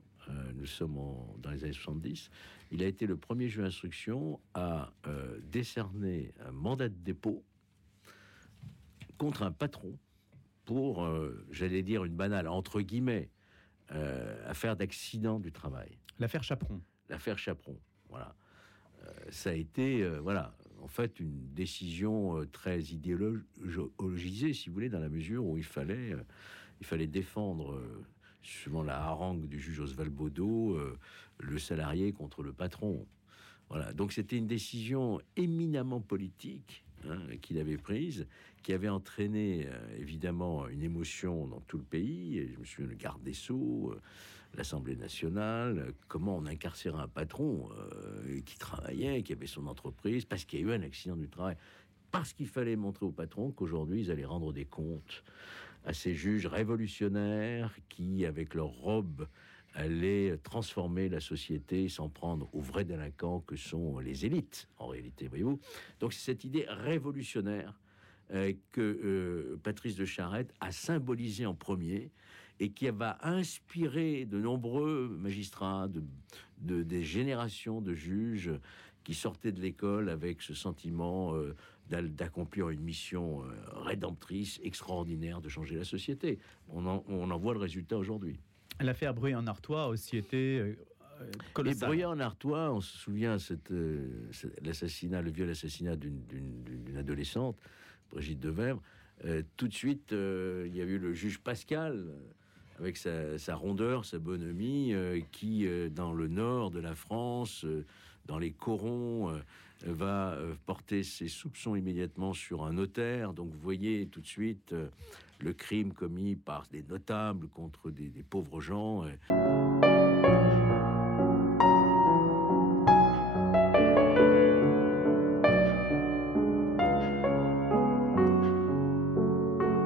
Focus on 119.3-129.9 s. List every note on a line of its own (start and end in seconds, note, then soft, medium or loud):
119.30 120.23 A1 medium
119.30 120.30 A2 soft
119.30 119.85 F#3 soft
119.30 119.86 C#4 soft
119.30 119.45 E5 medium
119.30 120.30 F#5 medium
119.45 120.11 C#3 soft
119.83 120.23 F#3 soft
119.83 120.23 C#4 soft
119.83 120.26 D5 medium
120.24 122.87 A#1 soft
120.24 121.63 C#5 medium
120.70 121.46 A#2 soft
121.18 121.60 F#3 soft
121.18 121.61 C#4 soft
121.60 122.02 F#3 soft
121.60 122.03 C#4 soft
121.60 122.89 A#5 medium
122.07 122.74 E3 soft
122.49 122.87 F#3 soft
122.49 122.87 C#4 soft
122.86 125.41 B1 soft
122.86 123.53 G#5 medium
123.35 124.02 F#2 soft
123.54 123.76 E5 medium
123.74 124.15 A3 soft
123.74 124.15 D4 soft
123.74 123.97 D5 medium
123.97 124.18 C#5 medium
124.16 124.58 A3 soft
124.16 124.57 D4 soft
124.16 125.46 B4 medium
124.62 125.30 D3 soft
125.05 125.44 A3 soft
125.05 125.44 D4 soft
125.44 126.77 B1 soft
125.44 126.79 D5 medium
125.90 126.62 D3 soft
126.35 126.76 G#3 soft
126.35 126.76 D4 soft
126.79 128.18 C#2 soft
126.79 127.26 F5 medium
127.24 128.02 C#3 soft
127.24 127.72 C#5 medium
127.71 128.17 G#3 soft
127.71 128.17 B3 soft
127.71 128.20 G#4 medium
128.14 129.85 F#2 soft
128.14 129.59 F#4 medium
128.68 129.43 C#3 soft
129.16 129.58 F#3 soft
129.16 129.59 A3 soft
129.60 129.85 F#3 soft
129.60 129.85 A3 soft
129.60 129.85 F#4 medium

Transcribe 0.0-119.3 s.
euh, nous sommes dans les années 70, il a été le premier juge d'instruction à euh, décerner un mandat de dépôt contre un patron pour, euh, j'allais dire une banale, entre guillemets, affaire d'accident du travail. L'affaire Chaperon. L'affaire Chaperon, voilà. ça a été, voilà, en fait, une décision très idéologisée, si vous voulez, dans la mesure où il fallait, il fallait défendre suivant la harangue du juge Oswald Baudot, euh, le salarié contre le patron. Voilà, donc c'était une décision éminemment politique hein, qu'il avait prise, qui avait entraîné euh, évidemment une émotion dans tout le pays. je me souviens le garde des Sceaux, euh, l'Assemblée nationale, comment on incarcérait un patron qui travaillait, qui avait son entreprise, parce qu'il y a eu un accident du travail parce qu'il fallait montrer au patron qu'aujourd'hui, ils allaient rendre des comptes à ces juges révolutionnaires qui, avec leur robe, allaient transformer la société sans prendre aux vrais délinquants que sont les élites, en réalité, voyez-vous. Donc c'est cette idée révolutionnaire euh, que euh, Patrice de Charette a symbolisé en premier et qui va inspirer de nombreux magistrats, de, des générations de juges qui sortaient de l'école avec ce sentiment euh, d'accomplir une mission euh, rédemptrice, extraordinaire, de changer la société. On en, on en voit le résultat aujourd'hui. L'affaire Bruyant en Artois a aussi été euh, colossale. Et Bruyant en Artois, on se souvient l'assassinat, le viol assassinat d'une adolescente, Brigitte Devers. tout de suite, il y a eu le juge Pascal avec sa, rondeur, sa bonhomie, euh, qui, euh, dans le nord de la France, euh, dans les corons, va porter ses soupçons immédiatement sur un notaire. Donc vous voyez tout de suite le crime commis par des notables contre des, pauvres gens.